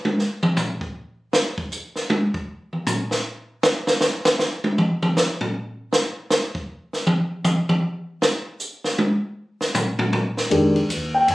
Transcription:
0.05 high tom
0.19 snare
0.43 mid tom
0.57 floor tom, hi-hat pedal
0.81 kick
1.33 snare
1.58 kick
1.72 hi-hat pedal
1.96 snare
2.10 high tom
2.34 kick
2.73 mid tom
2.87 floor tom, hi-hat pedal
3.11 snare
3.63 snare
3.87 snare
4.01 snare, hi-hat pedal
4.25 snare
4.39 snare
4.64 high tom
4.78 mid tom
5.03 mid tom
5.17 snare, hi-hat pedal
5.41 floor tom
5.93 snare
6.30 snare, hi-hat pedal
6.55 kick
6.93 snare
7.07 mid tom
7.45 hi-hat pedal, mid tom
7.69 mid tom
8.22 snare
8.60 hi-hat pedal
8.84 snare
8.98 high tom
9.61 snare
9.75 floor tom, hi-hat pedal
9.99 floor tom
10.13 floor tom
10.37 snare
10.50 upright bass F2, grand piano D#3 G#3 D4 G4, ride
10.76 ride
10.89 upright bass D#2, hi-hat pedal, ride
11.14 grand piano G5
11.28 upright bass G2, grand piano G#5, ride

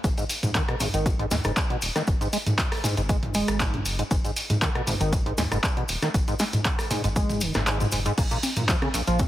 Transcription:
0.04 analog synth bass G#1, acid bass G#2, kick, closed hi-hat, maracas
0.18 acid bass G#2, closed hi-hat, maracas
0.29 open hi-hat, maracas
0.43 analog synth bass G#2, closed hi-hat, mid tom, maracas
0.55 acid bass D#3, kick, clap, closed hi-hat, maracas
0.68 acid bass B2, cross-stick, closed hi-hat
0.80 acid bass G#1, mid tom, open hi-hat, maracas
0.94 analog synth bass G#1, acid bass D#3, closed hi-hat, maracas
1.06 acid bass G#2, kick, closed hi-hat, maracas
1.19 acid bass G#2, closed hi-hat
1.31 analog synth bass D#2, acid bass G#3, snare, mid tom, open hi-hat, maracas
1.44 analog synth bass F#1, acid bass G#2, cross-stick, closed hi-hat, maracas
1.57 kick, clap, closed hi-hat, maracas
1.70 acid bass B2, closed hi-hat
1.82 analog synth bass D#1, open hi-hat, maracas
1.96 acid bass D#3, cross-stick, snare, closed hi-hat, maracas
2.07 analog synth bass G#1, kick, closed hi-hat, maracas
2.21 acid bass G#2, closed hi-hat, maracas
2.33 acid bass G#3, open hi-hat, maracas
2.46 analog synth bass G#2, closed hi-hat, mid tom, maracas
2.58 kick, clap, closed hi-hat, maracas
2.72 cross-stick, open hi-hat
2.84 acid bass G#2, snare, mid tom, open hi-hat, maracas
2.97 analog synth bass G#1, acid bass G#2, closed hi-hat, maracas
3.09 acid bass G#3, kick, closed hi-hat, maracas
3.23 closed hi-hat, mid tom
3.34 analog synth bass D#1, acid bass G#3, open hi-hat, maracas
3.48 analog synth bass G#1, cross-stick, closed hi-hat, maracas
3.60 acid bass G#2, kick, clap, closed hi-hat, maracas
3.74 acid bass F#2, closed hi-hat, mid tom
3.85 analog synth bass F#1, open hi-hat, maracas
3.99 acid bass G#2, closed hi-hat, maracas
4.11 analog synth bass G#1, acid bass G#2, kick, closed hi-hat, maracas
4.24 acid bass G#2, closed hi-hat, maracas
4.36 open hi-hat, maracas
4.50 analog synth bass G#2, closed hi-hat, mid tom, maracas
4.62 acid bass D#3, kick, clap, closed hi-hat, maracas
4.75 acid bass B2, cross-stick, closed hi-hat
4.87 acid bass G#1, mid tom, open hi-hat, maracas
5.00 analog synth bass G#1, acid bass D#3, closed hi-hat, maracas
5.13 acid bass G#2, kick, closed hi-hat, maracas
5.26 acid bass G#2, closed hi-hat
5.38 analog synth bass D#2, acid bass G#3, snare, mid tom, open hi-hat, maracas
5.51 analog synth bass F#1, acid bass G#2, cross-stick, closed hi-hat, maracas
5.63 kick, clap, closed hi-hat, maracas
5.77 acid bass B2, closed hi-hat
5.89 analog synth bass D#1, open hi-hat, maracas
6.02 acid bass D#3, cross-stick, snare, closed hi-hat, maracas
6.14 analog synth bass G#1, kick, closed hi-hat, maracas
6.28 acid bass G#2, closed hi-hat, maracas
6.39 acid bass G#3, snare, open hi-hat, maracas
6.53 analog synth bass G#2, closed hi-hat, mid tom, maracas
6.65 kick, clap, closed hi-hat, maracas
6.79 cross-stick, open hi-hat, maracas
6.91 acid bass G#2, snare, mid tom, open hi-hat, maracas
7.04 analog synth bass G#1, acid bass G#2, closed hi-hat, maracas
7.16 acid bass G#3, kick, closed hi-hat, maracas
7.30 closed hi-hat, mid tom, maracas
7.41 analog synth bass D#1, acid bass D#3, open hi-hat, maracas
7.54 analog synth bass G#1, acid bass G#2, cross-stick, snare, closed hi-hat, maracas
7.67 acid bass G#2, clap, closed hi-hat, maracas
7.80 acid bass G#2, closed hi-hat, mid tom, maracas
7.92 analog synth bass F#1, acid bass G#2, open hi-hat, maracas
8.05 acid bass G#2, closed hi-hat, maracas
8.18 analog synth bass A#1, acid bass A#2, kick, closed hi-hat, crash, maracas
8.31 acid bass A#2, closed hi-hat, maracas
8.43 open hi-hat, high conga, maracas
8.56 analog synth bass A#2, closed hi-hat, mid tom, maracas
8.68 acid bass F3, kick, clap, closed hi-hat, maracas
8.82 acid bass C#3, cross-stick, closed hi-hat, high conga
8.94 acid bass A#1, open hi-hat, maracas
9.07 analog synth bass A#1, acid bass F3, closed hi-hat, maracas
9.19 acid bass A#2, kick, closed hi-hat, high conga, maracas

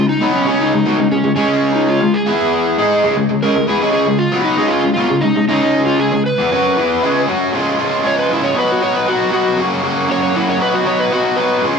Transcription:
Already playing: overdriven electric guitar C#3 G#3
0.09 electric slide guitar D#4
0.21 overdriven electric guitar B2 F#3 B3
0.36 electric slide guitar C#4
0.46 overdriven electric guitar C#3 G#3 C#4
0.61 electric slide guitar D#4
0.73 overdriven electric guitar C#3 G#3
0.85 overdriven electric guitar B2 F#3
0.99 overdriven electric guitar C#3 G#3
1.11 overdriven electric guitar C#3 G#3, electric slide guitar C#4
1.24 overdriven electric guitar C#3 G#3
1.36 overdriven electric guitar C#3 G#3 C#4, electric slide guitar C#4
1.75 electric slide guitar D#4
1.88 electric slide guitar F4
2.01 overdriven electric guitar C#3 G#3
2.14 electric slide guitar G#4
2.26 overdriven electric guitar E3 B3 E4
2.78 overdriven electric guitar G#3 D#4 G#4
3.03 overdriven electric guitar C#3 G#3
3.16 overdriven electric guitar C#3 G#3
3.29 overdriven electric guitar C#3 G#3
3.42 overdriven electric guitar C#3 G#3, electric slide guitar A#4
3.55 overdriven electric guitar C#3 G#3
3.67 overdriven electric guitar E3 B3, electric slide guitar G#4
3.80 overdriven electric guitar C#3 G#3 C#4
3.93 electric slide guitar G#4
4.06 overdriven electric guitar C#3 G#3
4.18 electric slide guitar F4
4.32 overdriven electric guitar B2 F#3 B3
4.44 electric slide guitar D#4
4.56 overdriven electric guitar C#3 G#3 C#4
4.68 electric slide guitar F4
4.83 overdriven electric guitar C#3 G#3
4.94 overdriven electric guitar B2 F#3, electric slide guitar F4
5.09 overdriven electric guitar C#3 G#3
5.21 overdriven electric guitar C#3 G#3, electric slide guitar D#4
5.35 overdriven electric guitar C#3 G#3
5.49 overdriven electric guitar C#3 G#3 C#4, electric slide guitar D#4
5.86 electric slide guitar F4
5.99 electric slide guitar G#4
6.12 overdriven electric guitar C#3 G#3
6.26 electric slide guitar B4
6.38 overdriven electric guitar E3 B3
6.52 overdriven electric guitar F#3 C#4 F#4
6.77 overdriven electric guitar E3 B3 E4
7.03 overdriven electric guitar C#3 G#3 C#4
7.27 overdriven electric guitar F#3 C#4 F#4
7.53 overdriven electric guitar C#3 F3 G#3 C#4 F4
7.78 overdriven electric guitar C#3 F3 G#3 C#4 F4
8.03 overdriven electric guitar C#3 F3 G#3 C#4 F4, electric slide guitar C#5
8.19 electric slide guitar B4
8.30 overdriven electric guitar C#3 F3 G#3 C#4 F4, electric slide guitar E4
8.44 electric slide guitar C#5
8.54 overdriven electric guitar B2 F#3 B3 D#4 F#4
8.59 electric slide guitar B4
8.72 electric slide guitar F#4
8.80 overdriven electric guitar B2 F#3 B3 D#4 F#4, electric slide guitar C#5
8.96 electric slide guitar B4
9.05 overdriven electric guitar B2 F#3 B3 D#4 F#4, electric slide guitar F#4
9.31 overdriven electric guitar B2 F#3 B3 D#4 F#4, electric slide guitar F#4
9.56 overdriven electric guitar F#2 C#3 F#3 A#3 C#4 F#4
9.82 overdriven electric guitar F#2 C#3 F#3 A#3 C#4 F#4
10.07 overdriven electric guitar F#2 C#3 F#3 A#3 C#4 F#4
10.11 electric slide guitar C#5
10.23 electric slide guitar C#5
10.33 overdriven electric guitar F#2 C#3 F#3 A#3 C#4 F#4, electric slide guitar E4
10.49 electric slide guitar C#5
10.59 overdriven electric guitar B2 F#3 B3 D#4 F#4, electric slide guitar B4
10.74 electric slide guitar F#4
10.85 overdriven electric guitar B2 F#3 B3 D#4 F#4, electric slide guitar C#5
10.99 electric slide guitar B4
11.11 overdriven electric guitar B2 F#3 B3 D#4 F#4, electric slide guitar F#4
11.36 overdriven electric guitar B2 F#3 B3 D#4 F#4, electric slide guitar B4
11.62 overdriven electric guitar C#3 F3 G#3 C#4 F4

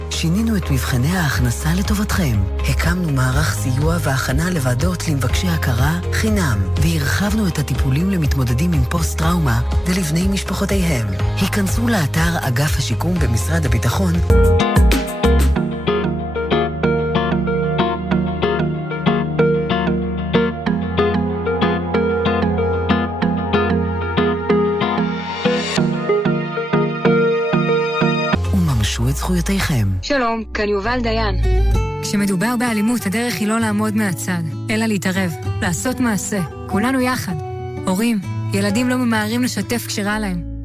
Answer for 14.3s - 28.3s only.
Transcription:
Already playing: synth pluck F3 G#3, analog synth pad B3 G#4 D#5 G#5
14.30 sub bass F2, synth pluck B3 G#4, soft synth lead A#4
14.44 shaker
14.60 clean electric guitar G#3 B3 F4, closed hi-hat
14.76 synth pluck F3 G#3 B3 G#4, kick, cross-stick, shaker
14.92 finger snap, snare, closed hi-hat, shaker
15.08 shaker
15.23 sub bass C#2, synth pluck F3 G#3 B3 G#4, clean electric guitar G#3 B3 F4, soft synth lead A#4, closed hi-hat, shaker
15.40 snare, shaker
15.56 analog synth pad D#2 D#3 F#3 F5, synth pluck D#3 F#3 A#3 F4
15.87 clean electric guitar F#3 A#3 F4, soft synth lead G#4
16.03 synth pluck D#3 F#3 A#3 F4
16.36 soft synth lead A#4
16.51 synth pluck D#3 F#3 A#3 F4, clean electric guitar F#3 A#3 F4, soft synth lead G#4
16.83 synth pluck D#3 F#3 A#3 F4, soft synth lead A#4
17.15 clean electric guitar F#3 A#3 F4
17.31 synth pluck D#3 F#3 A#3 F4, muted clean electric guitar stroke
17.47 soft synth lead A#4
17.79 synth pluck D#3 F#3 A#3 F4, clean electric guitar F#3 A#3 F4
18.11 synth pluck D#3 F#3 A#3 F4
18.42 clean electric guitar F#3 A#3 F4, soft synth lead G#4
18.59 synth pluck D#3 F#3 A#3 F4
18.91 soft synth lead A#4
19.06 synth pluck D#3 F#3 A#3 F4, clean electric guitar F#3 A#3 F4, soft synth lead G#4
19.39 synth pluck D#3 F#3 A#3 F4, soft synth lead A#4
19.70 clean electric guitar F#3 A#3 F4
19.86 synth pluck D#3 F#3 A#3 F4
20.34 synth pluck D#3 F#3 A#3 F4, clean electric guitar F#3 A#3 F4, soft synth lead A#4
20.66 analog synth pad F2 F3 B3 G#4, synth pluck F3 G#3 B3 G#4
20.98 clean electric guitar G#3 B3 F4, soft synth lead G#4
21.14 synth pluck F3 G#3 B3 G#4
21.46 soft synth lead A#4
21.62 synth pluck F3 G#3 B3 G#4, clean electric guitar G#3 B3 F4, soft synth lead G#4
21.94 synth pluck F3 G#3 B3 G#4, soft synth lead A#4
22.26 clean electric guitar G#3 B3 F4
22.42 synth pluck F3 G#3 B3 G#4, muted clean electric guitar stroke
22.58 soft synth lead A#4
22.89 synth pluck F3 G#3 B3 G#4, clean electric guitar G#3 B3 F4
23.22 synth pluck F3 G#3 B3 G#4, analog synth pad A#4
23.53 clean electric guitar G#3 B3 F4, soft synth lead G#4
23.69 synth pluck F3 G#3 B3 G#4
24.02 soft synth lead A#4
24.17 synth pluck F3 G#3 B3 G#4, clean electric guitar G#3 B3 F4, soft synth lead G#4
24.49 synth pluck F3 G#3 B3 G#4, soft synth lead G#4, reverse cymbal
24.81 clean electric guitar G#3 B3 F4
24.97 synth pluck F3 G#3 B3 G#4
25.45 synth pluck F3 G#3 B3 G#4, clean electric guitar G#3 B3 F4, soft synth lead B4
25.77 synth pluck D#3 F#3 A#3 F4, analog synth pad A#4 D#5 F5 D#6
26.09 soft synth lead G#4
26.25 synth pluck D#3 F#3 A#3 F4
26.57 soft synth lead A#4
26.73 synth pluck D#3 F#3 A#3 F4, soft synth lead G#4
27.05 synth pluck D#3 F#3 A#3 F4, soft synth lead A#4
27.53 synth pluck D#3 F#3 A#3 F4
27.69 soft synth lead A#4
28.01 synth pluck D#3 F#3 A#3 F4

